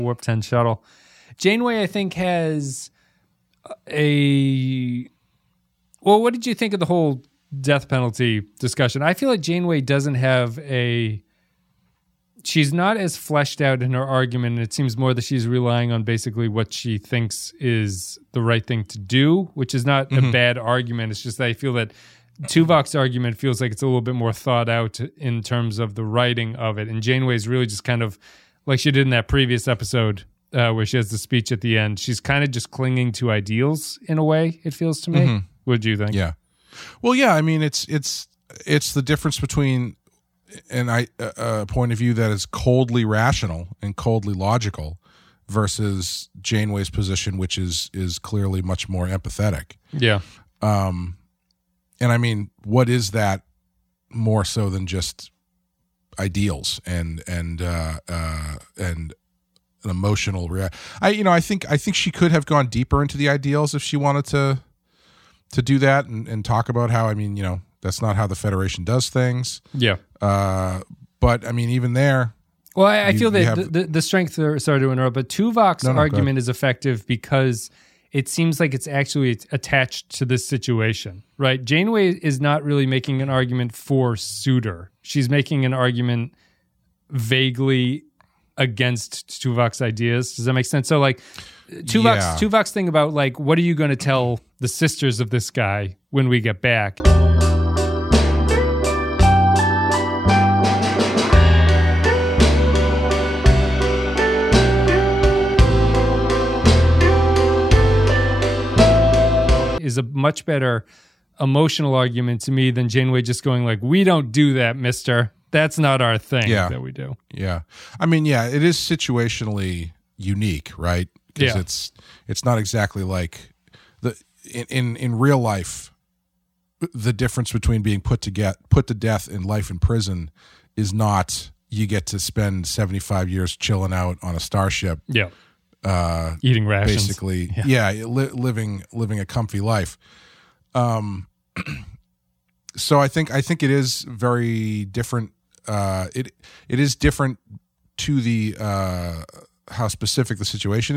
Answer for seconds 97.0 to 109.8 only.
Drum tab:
CC |------------------------|x-----------------------|------------------------|
RD |------------------------|--x-x-x-x-x-x-x-x-x-x-x-|x-x-x-x-x-x-x-x-x-x-x-x-|
HH |x-x-x-x-x-x-x-x-x-------|------------------------|------------------------|
SD |------o-----------o-oooo|------o-----------o-----|------o-----------o---o-|
BD |o-----------o-----------|o-----------o---------o-|o-----------o---------o-|